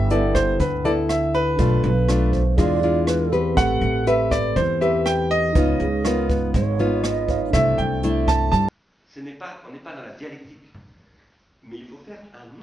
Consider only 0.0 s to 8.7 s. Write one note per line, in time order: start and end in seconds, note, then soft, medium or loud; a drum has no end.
0.00 0.56 G1 loud
0.00 0.57 G3 soft
0.00 1.54 E4 soft
0.00 1.55 A4 soft
0.00 1.56 B4 soft
0.00 0.12 E5 loud
0.00 1.57 G5 soft
0.10 0.60 B3 medium
0.10 0.60 E4 medium
0.10 0.60 A4 medium
0.10 0.36 D5 medium
0.10 closed hi-hat soft
0.35 0.60 C5 medium
0.35 kick soft
0.35 cross-stick medium
0.35 closed hi-hat soft
0.60 1.55 D2 medium
0.60 1.56 D3 soft
0.60 0.86 B4 medium
0.60 kick medium
0.60 closed hi-hat soft
0.85 1.55 B3 medium
0.85 1.55 E4 medium
0.85 1.55 A4 medium
0.85 0.90 D5 medium
0.85 closed hi-hat soft
1.09 1.35 E5 medium
1.09 cross-stick medium
1.09 closed hi-hat soft
1.34 2.29 B4 loud
1.34 closed hi-hat soft
1.56 1.82 B1 medium
1.56 2.55 B2 soft
1.56 1.91 A3 medium
1.56 2.55 D4 soft
1.56 1.91 D4 soft
1.56 1.91 F4 medium
1.56 2.56 A4 soft
1.56 2.56 B4 soft
1.56 kick medium
1.56 closed hi-hat soft
1.62 2.58 F5 soft
1.83 2.54 B1 loud
1.83 2.33 B4 medium
1.83 closed hi-hat soft
2.08 2.42 A3 medium
2.08 2.42 D4 medium
2.08 2.42 F4 medium
2.08 cross-stick medium
2.08 closed hi-hat soft
2.31 2.58 C5 medium
2.31 kick soft
2.31 closed hi-hat soft
2.57 3.53 E2 medium
2.57 3.55 E3 soft
2.57 2.79 G#3 medium
2.57 2.79 D4 medium
2.57 2.79 F4 medium
2.57 3.55 G#4 soft
2.57 3.07 D5 loud
2.57 3.56 D5 soft
2.57 kick medium
2.57 closed hi-hat soft
2.61 3.57 F5 medium
2.83 3.29 G#3 medium
2.83 3.29 D4 medium
2.83 3.29 F4 medium
2.83 closed hi-hat soft
3.07 3.42 B4 medium
3.07 cross-stick medium
3.07 closed hi-hat soft
3.32 4.02 C4 medium
3.32 4.03 G4 medium
3.32 4.03 B4 medium
3.32 closed hi-hat soft
3.55 3.80 A1 medium
3.55 4.54 A3 soft
3.55 5.50 C4 soft
3.55 5.51 A4 soft
3.55 4.03 F#5 medium
3.55 kick medium
3.55 cross-stick medium
3.55 closed hi-hat soft
3.59 5.53 G4 soft
3.59 5.52 B4 soft
3.81 4.52 A1 medium
3.81 closed hi-hat soft
4.07 4.56 C4 medium
4.07 4.56 G4 medium
4.07 4.56 B4 medium
4.07 4.32 E5 medium
4.07 closed hi-hat soft
4.31 4.57 D5 medium
4.31 kick medium
4.31 cross-stick medium
4.31 closed hi-hat soft
4.56 5.51 E2 medium
4.56 5.53 E3 medium
4.56 4.82 C5 medium
4.56 kick medium
4.56 closed hi-hat soft
4.81 5.51 C4 medium
4.81 5.51 G4 medium
4.81 5.52 B4 medium
4.81 5.07 E5 medium
4.81 closed hi-hat soft
5.06 5.31 G5 medium
5.06 cross-stick medium
5.06 closed hi-hat soft
5.31 6.26 D#5 loud
5.31 closed hi-hat soft
5.53 5.78 C#2 loud
5.53 6.52 C#3 medium
5.53 5.87 B3 medium
5.53 7.24 D#4 soft
5.53 5.87 D#4 medium
5.53 5.88 F4 medium
5.53 7.25 B4 soft
5.53 kick medium
5.53 closed hi-hat soft
5.57 7.26 C#5 soft
5.57 7.27 F5 soft
5.80 6.50 C#2 medium
5.80 6.06 G#4 medium
5.80 closed hi-hat soft
6.04 6.54 B3 medium
6.04 6.54 D#4 medium
6.04 6.54 F4 medium
6.04 6.31 A#4 medium
6.04 cross-stick medium
6.04 closed hi-hat soft
6.29 6.53 B4 medium
6.29 kick medium
6.29 closed hi-hat soft
6.54 7.50 G#1 medium
6.54 7.51 G#3 medium
6.54 7.06 C#5 medium
6.54 kick medium
6.54 closed hi-hat soft
6.79 7.50 B3 medium
6.79 7.50 D#4 medium
6.79 7.50 F4 medium
6.79 closed hi-hat soft
7.04 7.41 D#5 medium
7.04 cross-stick medium
7.04 closed hi-hat soft
7.28 7.53 D#4 soft
7.28 7.53 B4 soft
7.28 7.54 C#5 soft
7.28 7.54 F5 soft
7.28 kick soft
7.28 closed hi-hat soft
7.51 7.77 C2 medium
7.51 8.51 C3 medium
7.51 7.99 A3 medium
7.51 8.69 D4 soft
7.51 8.00 D4 medium
7.51 8.69 A4 soft
7.51 7.79 E5 loud
7.51 kick medium
7.51 cross-stick medium
7.51 closed hi-hat soft
7.55 8.00 E4 medium
7.55 8.69 C5 soft
7.55 8.69 E5 soft
7.78 8.49 C2 medium
7.78 8.29 G5 medium
7.78 closed hi-hat soft
8.03 8.53 A3 medium
8.03 8.53 D4 medium
8.03 8.53 E4 medium
8.03 closed hi-hat soft
8.28 8.50 A5 loud
8.28 kick medium
8.28 cross-stick medium
8.28 closed hi-hat soft
8.52 8.69 G2 medium
8.52 8.69 G3 medium
8.52 8.69 A5 loud
8.52 kick medium
8.52 closed hi-hat soft